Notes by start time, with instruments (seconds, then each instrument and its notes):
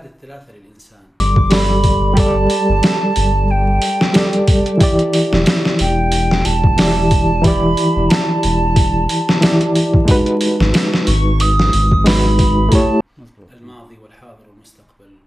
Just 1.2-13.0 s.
Already playing: sub bass G1, reed electric piano G3 G4 A4 D5, flute D6
1.36 kick
1.50 reed electric piano G3 G4 A4 D5, flute B5, snare, open hi-hat
1.84 kick, open hi-hat
2.13 reed electric piano G3 G4 A4, kick, open hi-hat
2.18 reed electric piano D5, flute A5
2.50 open hi-hat
2.68 sub bass G1
2.83 snare, open hi-hat
3.16 sub bass G1, open hi-hat
3.50 flute G5
3.82 open hi-hat
4.01 snare
4.13 reed electric piano G3 G4 A4 D5, snare, open hi-hat
4.33 closed hi-hat
4.47 kick, open hi-hat
4.66 closed hi-hat
4.77 reed electric piano E3 E4 G4, kick, open hi-hat
4.83 reed electric piano D5
4.99 closed hi-hat
5.13 open hi-hat
5.32 sub bass E1, snare
5.46 snare, open hi-hat
5.65 snare
5.79 sub bass E1, flute G5, open hi-hat
6.12 open hi-hat
6.31 snare
6.45 sub bass E1, flute A5, open hi-hat
6.64 kick
6.77 reed electric piano E3 E4 G4 D5, snare, open hi-hat
7.11 kick, open hi-hat
7.41 reed electric piano E3 E4 G4, flute B5, kick, open hi-hat
7.48 reed electric piano D5
7.77 open hi-hat
7.95 sub bass E1
8.09 flute A5, snare, open hi-hat
8.43 sub bass E1, open hi-hat
8.76 kick, open hi-hat
9.09 open hi-hat
9.29 snare
9.40 reed electric piano E3 E4 G4 D5, snare, open hi-hat
9.61 closed hi-hat
9.75 open hi-hat
9.94 kick
10.05 reed electric piano G#3 D#4 F#4, kick, open hi-hat
10.11 reed electric piano B4
10.26 closed hi-hat
10.41 open hi-hat
10.59 sub bass G#1, snare
10.74 snare, open hi-hat
10.94 snare
11.07 sub bass G#1, flute C#6, open hi-hat
11.40 flute D#6, open hi-hat
11.59 snare
11.73 sub bass G#1, open hi-hat
11.91 kick
12.04 reed electric piano G#3 D#4 F#4 B4, flute B5, snare, open hi-hat
12.39 kick, open hi-hat
12.69 reed electric piano A3 E4, flute A5, kick, open hi-hat
12.73 reed electric piano G4 C#5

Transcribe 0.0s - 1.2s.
الثلاثة للإنسان